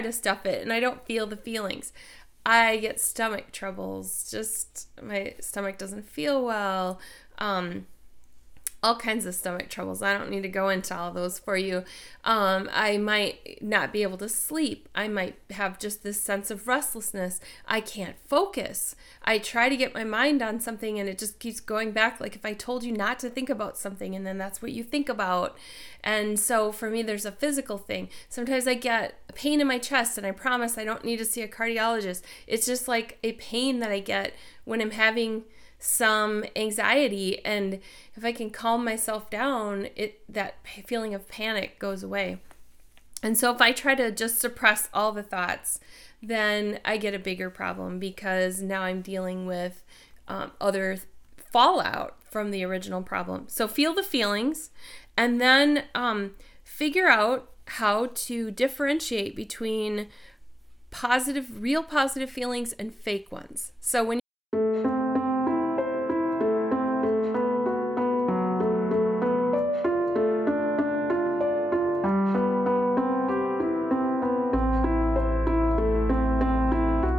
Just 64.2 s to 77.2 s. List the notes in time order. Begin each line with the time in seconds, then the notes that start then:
64.53 A3
64.84 C4
65.15 C4
65.47 E4
65.78 C5
66.09 E4
66.41 A3
66.71 C4
67.03 A3
67.34 B3
67.66 F#4
67.97 B3
68.28 F#3
68.60 A3
68.91 A3
69.22 B3
69.53 D5
69.84 F4
70.16 A3
70.47 D4
70.79 D4
71.10 F4
71.41 D5
71.72 F4
72.04 G3
72.35 B3
72.66 B3
72.97 C4
73.28 G4
73.60 E4
73.91 C4
74.22 B3
74.53 A1 C4
74.84 E4
75.16 C5
75.47 E4
75.78 A3
76.09 C4
76.41 C4
76.72 E4
77.03 B1 F#4